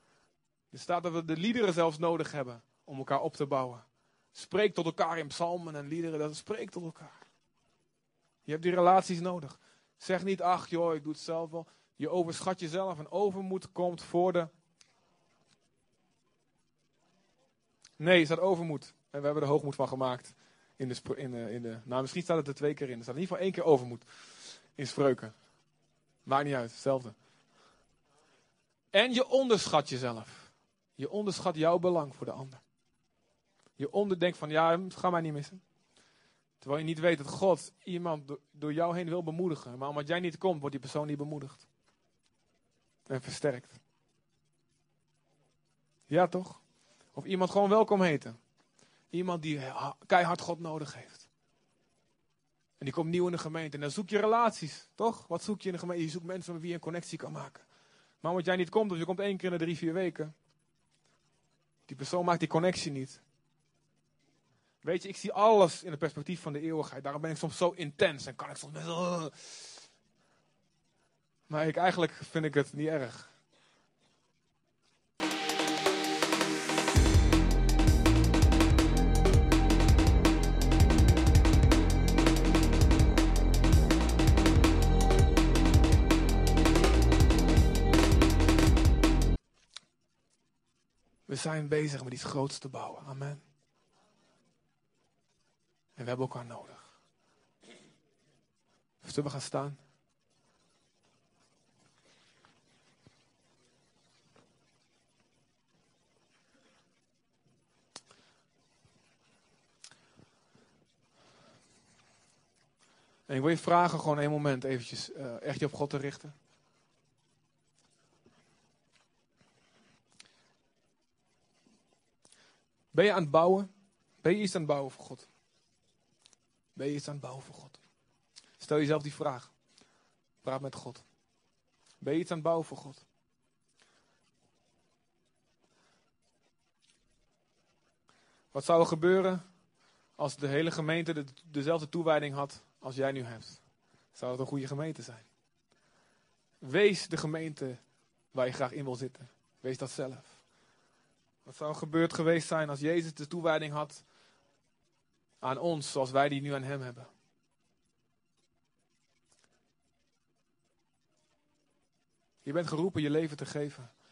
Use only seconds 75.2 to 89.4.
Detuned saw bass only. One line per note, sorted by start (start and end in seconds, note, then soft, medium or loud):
76.96 77.86 F1 loud
77.87 78.07 D#1 medium
78.06 78.32 A#1 medium
78.34 79.69 F1 medium
79.71 79.87 F1 loud
79.89 80.79 F1 loud
80.80 81.00 D#1 medium
80.99 81.25 A#1 medium
81.27 82.65 F1 medium
82.63 82.80 D#1 loud
82.81 83.71 F1 medium
83.73 83.93 D#1 medium
83.91 84.18 A#1 medium
84.19 85.54 F1 medium
85.56 85.72 F1 medium
85.74 86.64 F1 loud
86.66 86.85 D#1 medium
86.84 87.10 A#1 medium
87.12 88.50 F1 medium
88.49 88.65 D#1 loud
88.67 89.36 F1 loud